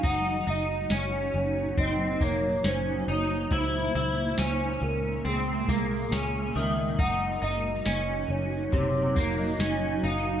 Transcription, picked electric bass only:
\new Staff \with { instrumentName = "Picked electric bass" } { \clef bass \time 4/4 \key ges \lydian \tempo 4 = 69 ges,,8 ges,,8 ges,,8 ges,,8 ges,,8 f,,8 ges,,8 ges,,8 | des,8 des,8 des,8 des,8 des,8 c,8 des,8 des,8 | ges,,8 ges,,8 ges,,8 ges,,8 ges,,8 f,,8 ges,,8 ges,,8 | }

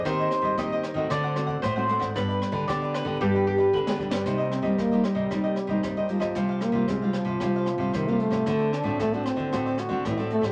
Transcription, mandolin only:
\new Staff \with { instrumentName = "Mandolin" } { \time 4/4 \key g \phrygian \tempo 4 = 114 c''4 ees''4 d''4 c''4 | b'4 d''8 b'8 g'8 g'8 b'4 | \key c \minor r1 | r1 |
r1 | }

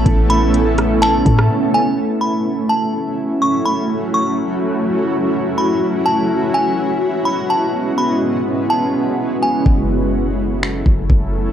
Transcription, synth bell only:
\new Staff \with { instrumentName = "Synth bell" } { \time 4/4 \key fis \minor \tempo 4 = 125 r8 b''8 r4 a''4. gis''8 | r8 b''4 a''4. cis'''8 b''8 | r8 cis'''8 r2 r8 b''8 | r8 a''4 gis''4. b''8 a''8 |
r8 b''8 r4 a''4. gis''8 | r1 | }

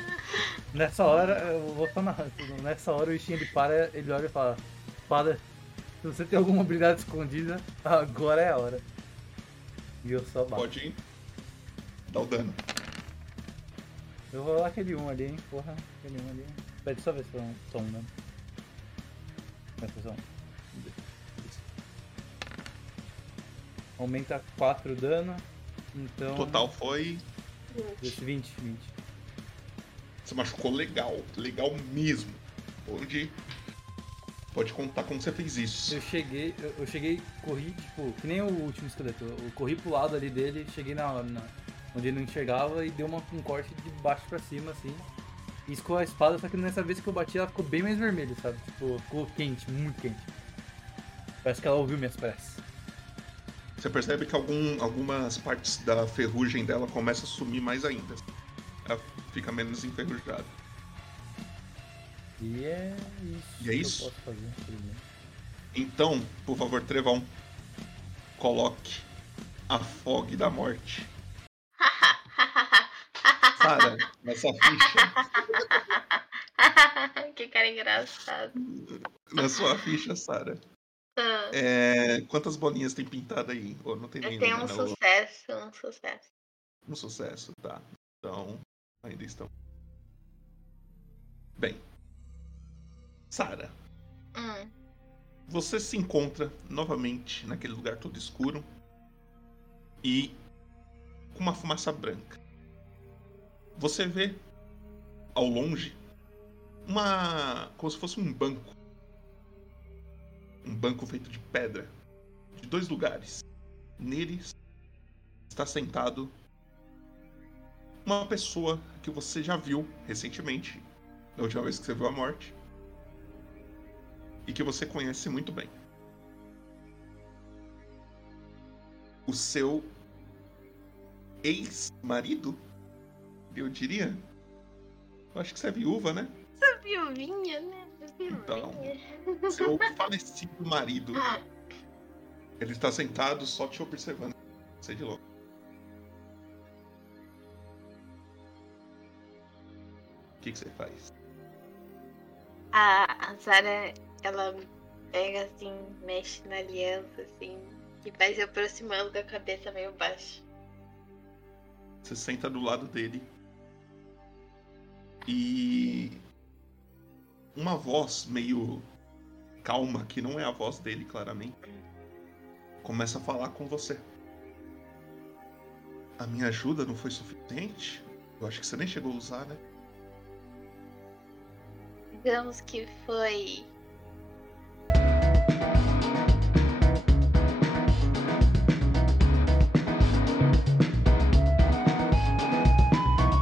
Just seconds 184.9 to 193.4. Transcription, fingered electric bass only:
\new Staff \with { instrumentName = "Fingered electric bass" } { \clef bass \time 4/4 \key cis \dorian \tempo 4 = 113 cis,8 cis,16 r8. gis,,8 r8 gis,,8 cis,16 r16 bis,,16 r16 | cis,8 cis,16 r8. gis,,8 r8 b,,8 r16 b,,16 b,,16 bis,,16 | cis,8 cis,16 r8. gis,,8 r16 cis16 r16 cis16 r16 ais,,16 b,,16 bis,,16 | cis,8 cis,16 r8. gis,,8 r8 b,,8 r16 b,,16 b,,16 bis,,16 | }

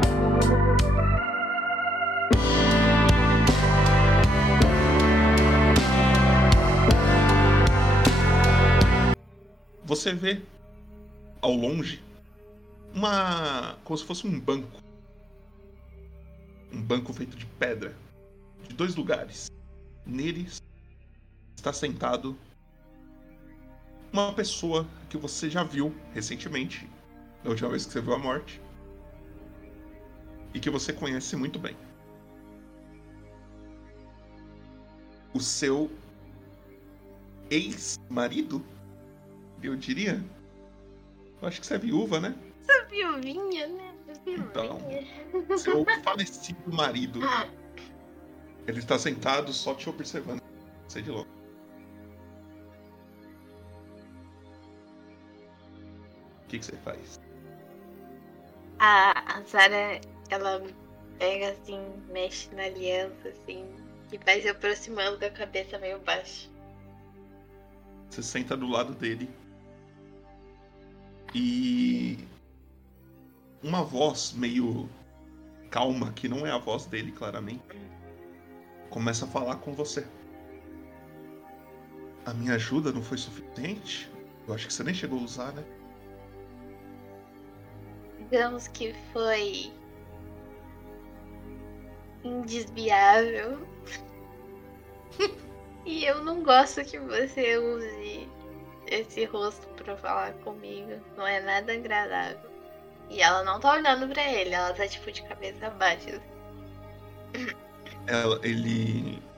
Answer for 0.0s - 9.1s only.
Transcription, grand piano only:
<<
  \new Staff \with { instrumentName = "Grand piano" } { \time 6/8 \key a \minor \tempo 4. = 52 <b f' g' d''>2. | <c a d' g' b'>2. | <a d' e' f' fis' c''>2. | <a d' f' g' b'>2. | }
  \new Staff \with { instrumentName = "Grand piano" } { \clef bass \time 6/8 \key a \minor g,4. r4. | a,4. r4. | d4. r4. | g,4. r4. | }
>>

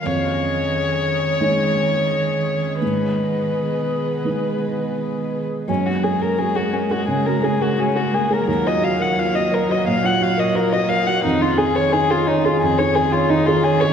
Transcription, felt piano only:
\new Staff \with { instrumentName = "Felt piano" } { \time 4/4 \key fis \major \tempo 4 = 86 eis,2 <gis dis' cis''>2 | gis,2 <gis dis' b'>2 | fis,16 fis'16 gis'16 ais'16 fis'16 gis'16 ais'16 gis'16 cis16 fis'16 gis'16 ais'16 fis'16 gis'16 ais'16 gis'16 | dis,16 eis'16 fis'16 ais'16 eis'16 fis'16 ais'16 fis'16 ais,16 eis'16 fis'16 ais'16 eis'16 fis'16 ais'16 fis'16 |
eis,16 dis'16 gis'16 cis''16 dis'16 gis'16 cis''16 gis'16 eis,16 dis'16 gis'16 cis''16 dis'16 gis'16 cis''16 gis'16 | }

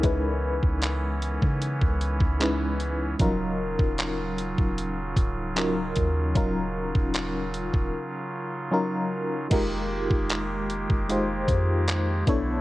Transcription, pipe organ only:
\new Staff \with { instrumentName = "Pipe organ" } { \time 4/4 \key f \dorian \tempo 4 = 76 <fes ces' des'>1 | <des ges f'>1~ | <des ges f'>1 | <ees aes bes g'>2.~ <ees aes bes g'>8 <d a d' e'>8 | }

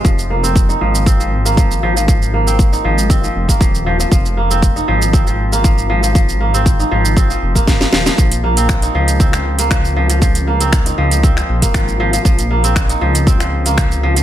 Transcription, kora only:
\new Staff \with { instrumentName = "Kora" } { \clef bass \time 4/4 \key f \minor \tempo 4 = 118 f16 r16 bes16 c'16 r16 ees'16 f16 r16 c'16 f16 r16 bes16 f16 r16 f16 f16 | f16 r16 bes16 c'16 r16 ees'16 f16 r16 c'16 f16 r16 bes16 f16 r16 f16 f16 | f16 r16 bes16 c'16 r16 ees'16 f16 r16 c'16 f16 r16 bes16 f16 r16 f16 f16 | f16 r16 bes16 c'16 r16 ees'16 f16 r16 c'16 f16 r16 bes16 f16 r16 f16 f16 |
f16 r16 bes16 c'16 r16 ees'16 f16 r16 c'16 f16 r16 bes16 f16 r16 f16 f16 | f16 r16 bes16 c'16 r16 ees'16 f16 r16 c'16 f16 r16 bes16 f16 r16 f16 f16 | f16 r16 bes16 c'16 r16 ees'16 f16 r16 c'16 f16 r16 bes16 f16 r16 f16 f16 | }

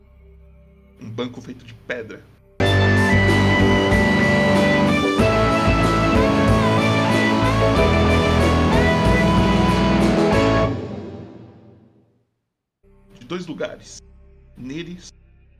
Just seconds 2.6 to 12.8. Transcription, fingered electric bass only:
\new Staff \with { instrumentName = "Fingered electric bass" } { \clef bass \time 4/4 \key a \major \tempo 4 = 94 g,,8. g,,8. g,,16 r16 d,2 | a,,8 r16 a,,8. cis,8 a,4. a,,8 | e,,8. e,,8. e,,16 r16 b,,2 | a,,8 r2. r8 | }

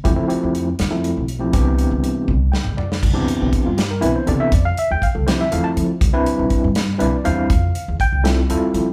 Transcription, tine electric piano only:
\new Staff \with { instrumentName = "Tine electric piano" } { \time 6/8 \key c \major \tempo 4. = 81 << { r2. | r2 g''8 d''8 | r4 r16 f'16 g'16 bes'16 b'16 c''16 d''16 e''16 | d''16 f''16 e''16 g''16 f''16 a'16 c''16 e''16 f''16 a''16 r8 |
r2 d''8 f''8~ | f''4 g''8 r4. | } \\ { <f a c' e' g'>16 <f a c' e' a'>16 <f a c' e' g'>8. r8 <f a c' e' a'>8. r16 <f a c' e' g'>16 | <e b c' d' g'>4. r4. | r16 <e b c' d' g'>4 r8. <e b c' d' e'>16 r16 <e b c' d' a'>8 | r4. <f a c' e' g'>16 r16 <f a c' e' a'>8. r16 |
r16 <g c' d' e' b'>4 r8. <g c' d' e' b'>16 r16 <g c' d' e' c''>8 | r4. <g c' e' f' a'>16 r16 <g c' e' f' a'>8. r16 | } >> }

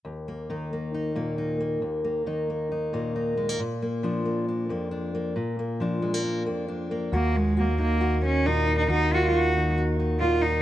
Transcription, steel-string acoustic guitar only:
\new Staff \with { instrumentName = "Steel-string acoustic guitar" } { \time 4/4 \key ees \minor \tempo 4 = 136 << { r8 bes8 ees'8 bes8 ees'8 bes8 ees'8 bes8 | r8 bes8 ees'8 bes8 ees'8 bes8 ees'8 aes16 bes16 | r8 bes8 d'8 bes8 d'8 bes8 d'8 bes8 | r8 bes8 d'8 aes16 bes16 d'8 bes8 d'8 bes8 |
ges'8 ees'8 ges'8 ees'8 ges'8 ees'8 bes8 ees'8 | ges'8 ees'8 ees'8 ees'8 ges'8 ees'8 bes8 ees'8 | } \\ { ees,4 ees4. bes,4. | ees,4 ees4. bes,4. | bes,4 f4. f,4. | bes,4 f4. f,4. |
ees,4. ees4. bes,4 | ees,4. ees4. bes,4 | } >> }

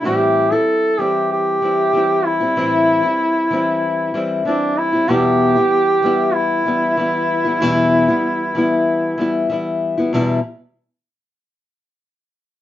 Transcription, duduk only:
\new Staff \with { instrumentName = "Duduk" } { \time 4/4 \key e \minor \tempo 4 = 95 g'8. a'8. g'8 g'4. e'8~ | e'2~ e'8 r8 d'8 e'8 | g'2 e'2~ | e'2. r4 |
r1 | }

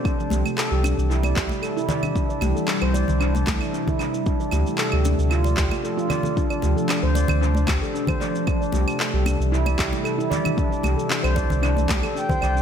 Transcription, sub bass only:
\new Staff \with { instrumentName = "Sub bass" } { \clef bass \time 4/4 \key c \mixolydian \tempo 4 = 114 r8 c,16 r8 c,8 c,8. c,16 r4 r16 | r8 c,16 r8 c,8 c,8. c,16 r4 r16 | r8 d,16 r8 d,8 d,8. d,16 r4 r16 | r8 d,16 r8 d,8 d,8. d,16 r4 r16 |
r8 c,16 r8 c,8 c,8. c,16 r4 r16 | r8 c,16 r8 c,8 c,8. c,16 r8. c,8 | }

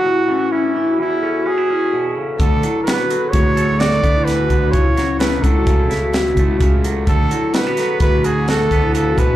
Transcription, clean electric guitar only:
\new Staff \with { instrumentName = "Clean electric guitar" } { \clef bass \time 5/4 \key d \lydian \tempo 4 = 128 << { r4 cis'4. cis'8 cis'16 e'16 cis'4. | r4 b4. a'8 fis'8 b4. | r4 a4. e'8 e'8 a4.~ | a4 a16 b4~ b16 fis'8 fis'8 b4. | } \\ { a,8 e4 e8 e,2 b,8 cis8 | d8 fis4 fis8 a,2 e8 d8 | cis8 fis4 fis8 cis2 cis8 fis8 | d8 fis4 fis8 a,2 cis8 b,8 | } >> }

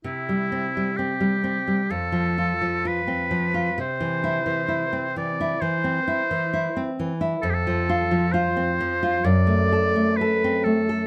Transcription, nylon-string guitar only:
\new Staff \with { instrumentName = "Nylon-string guitar" } { \time 4/4 \key c \major \tempo 4 = 65 c16 g16 c'16 g16 c'16 g16 c'16 g16 f,16 f16 f'16 f16 f'16 c'16 f16 f'16 | c16 e16 e'16 e16 e'16 c'16 e16 e'16 e16 c'16 e'16 e16 e'16 c'16 e16 e'16 | f,16 f16 f'16 f16 f'16 c'16 f16 f'16 fis,16 a16 a'16 a16 a'16 c'16 a16 a'16 | }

